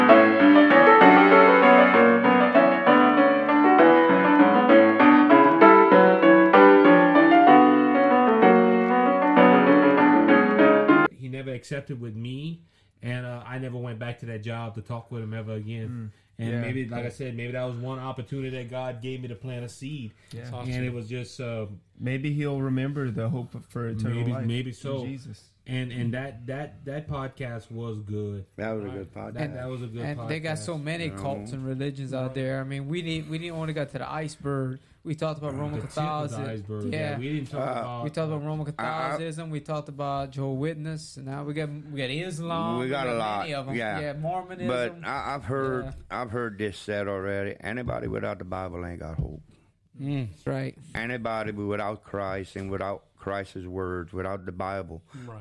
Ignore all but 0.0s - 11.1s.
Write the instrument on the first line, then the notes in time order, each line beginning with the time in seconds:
grand piano
0.09 A2 C#4 C#5 E5
0.40 G2
0.55 D5
0.70 E2 C#5
0.86 A4
1.01 F#2 D4 F#4 F#5
1.16 G4
1.31 C#4 A4
1.48 B4
1.62 B3 C#5
1.78 D5
1.94 A#2 A#3 C#5
2.24 F#2 B3
2.40 D5
2.54 E2 C#4 E5
2.71 C#5
2.86 D2 B3 D5
3.17 C#4
3.48 D4
3.64 F#4
3.78 E2 E4 B4
4.09 F#2
4.24 D4
4.39 G#2 C#4
4.54 B3
4.69 A2 C#4 C#5
4.99 B2 D4
5.30 C#3 E4
5.45 E3
5.61 G3 E4 A4
5.91 F#3 B4
6.22 E3 C#5
6.53 G3 D4 G4 B4
6.84 F3 C#5
7.15 E3 D5
7.31 F5
7.47 D3 B3 F#4 F#5
7.95 C#4
8.10 B3
8.27 A3
8.42 F#3 A#3 F#4 F#5
8.90 B3
9.06 C#4
9.22 D4
9.36 B2 F#3 B3 D5
9.52 C#3
9.66 D3 C#4
9.82 C#3
9.97 B2 D4
10.13 A2
10.28 B2 G#3 C#4 C#5
10.58 C#3 D#4
10.88 D#3 F4